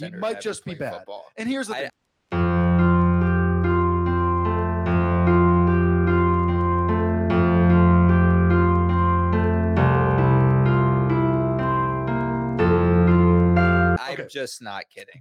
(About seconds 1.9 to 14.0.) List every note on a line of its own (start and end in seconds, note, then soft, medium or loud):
2.32 4.85 F2 soft
2.79 3.63 F4 soft
3.21 3.92 G4 soft
3.64 5.25 F4 soft
4.06 6.47 C4 soft
4.45 6.87 A3 soft
4.86 7.29 F2 soft
5.27 6.06 F4 soft
5.67 6.36 G4 soft
6.07 7.69 F4 soft
6.48 8.88 C4 soft
6.88 9.31 A3 soft
7.30 9.78 F2 medium
7.70 8.49 F4 soft
8.09 8.77 G4 soft
8.50 9.79 F4 soft
8.89 11.57 C4 soft
9.33 9.79 A3 soft
9.76 12.62 C2 medium
10.18 11.08 E4 soft
10.65 11.43 F4 soft
11.09 12.62 E4 soft
11.59 13.96 C4 soft
12.07 12.62 A#3 soft
12.59 13.96 F2 soft
12.59 13.96 A4 medium
13.07 13.96 F4 soft
13.56 13.96 G4 soft
13.56 13.96 F5 medium